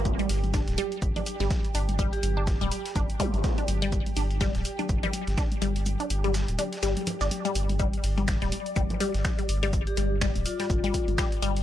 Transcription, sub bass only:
X:1
M:4/4
L:1/16
Q:"Swing 16ths" 1/4=124
K:Cm
V:1 name="Sub bass" clef=bass
G,,, z G,,,3 D,,, z2 G,,, z2 G,,, z2 G,,,2- | G,,, z G,,,3 D,,, z2 G,,, z2 G,,, z2 G,,,2- | G,,, z G,,,3 D,,, z2 G,,, z2 G,,, z2 G,,,2- | G,,, z G,,,3 D,,, z2 G,,, z2 G,,, z2 G,,,2- |
G,,, z G,,,3 D,,, z2 G,,, z2 G,,, z2 G,,,2- | G,,, z G,,,3 D,,, z2 G,,, z2 G,,, z2 G,,,2 |]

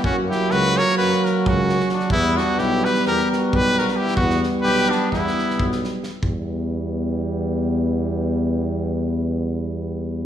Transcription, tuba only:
X:1
M:9/8
L:1/8
Q:3/8=88
K:none
V:1 name="Tuba" clef=bass
^F,,2 ^C,,2 F,, z C,,3 | E,,2 B,,,2 E,, z B,,,3 | E,,2 B,,,2 E,, z B,,,3 | E,,8- E,,- |
E,,8- E,, |]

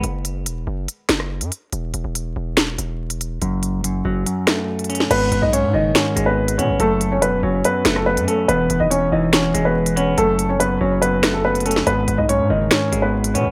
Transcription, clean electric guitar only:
X:1
M:4/4
L:1/8
Q:1/4=142
K:G#phr
V:1 name="Clean electric guitar" clef=bass
z8 | z8 | F,,2 F,, F, F,, A,2 C | G,,2 G,, D, G,, G,2 B, |
F,,2 F,, F, F,, A,2 C | E,,2 E,, E, E,, G,2 B, | F,,2 F,, F, F,, A,2 C | G,,2 G,, D, G,, G,2 B, |]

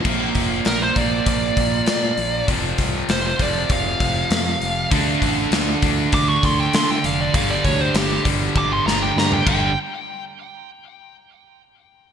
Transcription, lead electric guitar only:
X:1
M:4/4
L:1/16
Q:1/4=99
K:Gm
V:1 name="Lead electric guitar"
z4 B c d2 d8 | z4 c c d2 f8 | z8 d' ^c' =c' g c' g f d | f d ^c =c G2 z2 d' c' b g b g g2 |
z16 |]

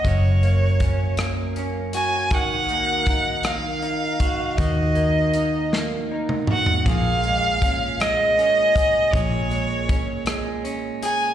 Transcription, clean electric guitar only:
X:1
M:6/8
L:1/8
Q:3/8=53
K:D#m
V:1 name="Clean electric guitar"
[F,,A,CF] A, C A, C F | [D,F] A, D A, D F | [D,F] A, D A, D F | [A,,G] G, C G, C G |
[A,,G] G, C G, C G |]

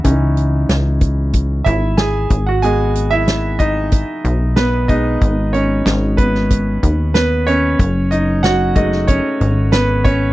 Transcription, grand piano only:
X:1
M:4/4
L:1/16
Q:1/4=93
K:G#phr
V:1 name="Grand piano"
z8 z2 [Ee]2 [Gg]3 [Ff] | [Gg]3 [Ee]3 [Dd]6 [B,B]2 d2- | d2 [Cc]4 [B,B]4 z2 [B,B]2 [Cc]2- | [Cc]2 [Dd]2 [Ff]2 [Dd]2 [Cc]4 [B,B]2 [Cc]2 |]
V:2 name="Grand piano"
[E,CD]2 z12 z2 | [G,B,d]6 z8 [G,B,D]2- | [G,B,D]4 z12 | z6 [G,A,F]2 z8 |]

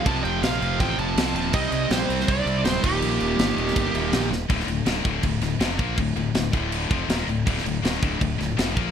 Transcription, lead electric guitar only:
X:1
M:4/4
L:1/8
Q:1/4=162
K:Dphr
V:1 name="Lead electric guitar"
a g f2 g a2 a | e2 c2 d2 c G- | G6- G z | z8 |
z8 | z8 |]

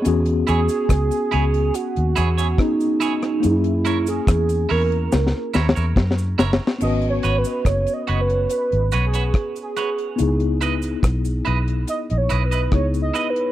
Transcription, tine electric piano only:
X:1
M:4/4
L:1/8
Q:1/4=71
K:G#m
V:1 name="Tine electric piano"
[B,CFG]6 [B,CFG]2 | [A,CEG]8 | [B,CFB]8 | [B,DEG]6 [B,DEG]2 |]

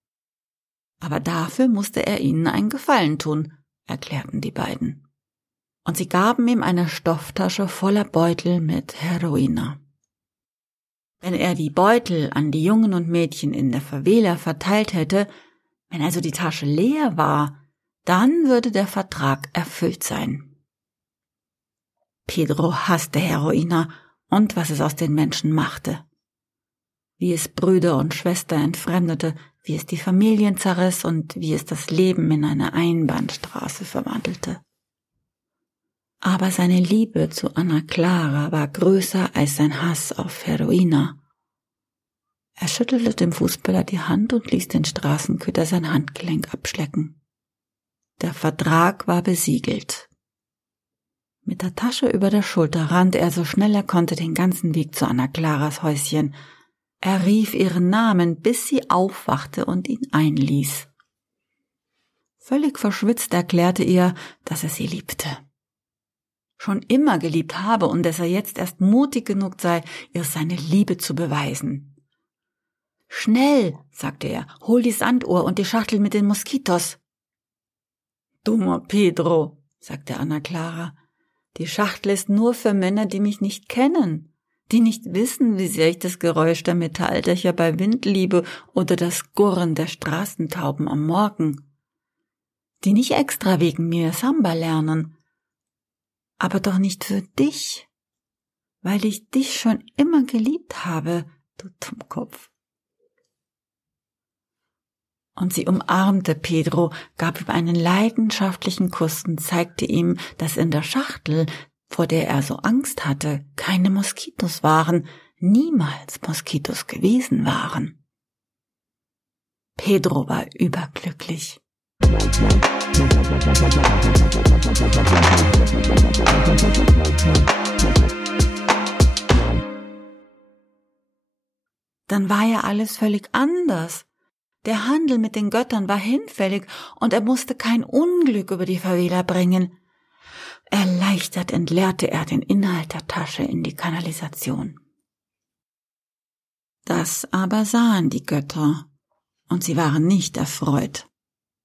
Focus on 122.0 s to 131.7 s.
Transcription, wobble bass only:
X:1
M:4/4
L:1/16
Q:"Swing 16ths" 1/4=99
K:Bbm
V:1 name="Wobble bass" clef=bass
A,,,4 z2 D,, D,,2 D,,3 A,,,4 | B,,,4 F,,3 B,,,2 B,,,3 A,,,4 | E,,4 z2 A,,, A,,, z8 | B,,,2 z12 z2 |]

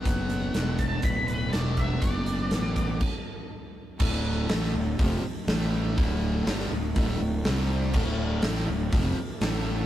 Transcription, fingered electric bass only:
X:1
M:4/4
L:1/8
Q:1/4=122
K:Dmix
V:1 name="Fingered electric bass" clef=bass
F,,,2 E,,,2 D,,,2 E,,,2 | F,,,2 A,,,2 z4 | D,,,2 A,,, D,,, =F,,, z A,,,2 | D,,,2 G,,, D,,, D,,, D,,, C,,2 |
D,,,2 A,,, D,,, =F,,, z A,,,2 |]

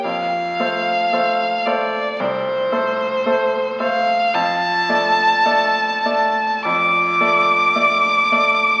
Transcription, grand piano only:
X:1
M:4/4
L:1/8
Q:1/4=55
K:Cmix
V:1 name="Grand piano"
F,, [A,Ac] [A,Ac] [A,Ac] C,, [A,Ac] [A,Ac] [A,Ac] | [K:Dm] F,, [A,Ad] [A,Ad] [A,Ad] F,, [A,Ad] [A,Ad] [A,Ad] |]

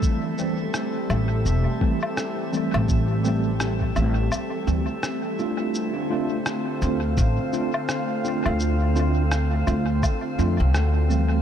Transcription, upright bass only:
X:1
M:4/4
L:1/16
Q:"Swing 16ths" 1/4=84
K:Dm
V:1 name="Upright bass" clef=bass
z6 A,,,2 E,,, z6 A,,,- | A,,,6 A,,,2 z2 D,, z4 z | z6 D,,2 A,,, z6 D,,- | D,,6 D,,2 z2 F,, C,, D,,4 |]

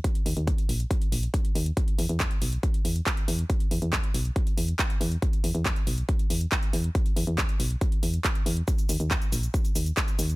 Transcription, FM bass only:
X:1
M:4/4
L:1/16
Q:1/4=139
K:Elyd
V:1 name="FM bass" clef=bass
z2 D,, D,,2 z A,,,2 z2 A,,,2 z2 D,,2 | z2 E,, E,,2 z B,,,2 z2 E,,2 z2 E,,2 | z2 E,, E,,2 z B,,,2 z2 E,,2 z2 E,,2 | z2 E,, E,,2 z B,,,2 z2 E,,2 z2 E,,2 |
z2 E,, E,,2 z B,,,2 z2 E,,2 z2 E,,2 | z2 D,, D,,2 z A,,,2 z2 D,,2 z2 D,,2 |]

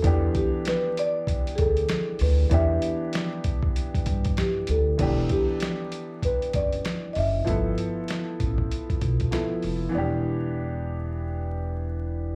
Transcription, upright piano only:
X:1
M:4/4
L:1/8
Q:"Swing 16ths" 1/4=97
K:Em
V:1 name="Upright piano"
[E,B,DG]8 | [E,B,DG]8 | [E,B,DG]8 | [=F,B,EA]6 [F,B,EA]2 |
[E,B,DG]8 |]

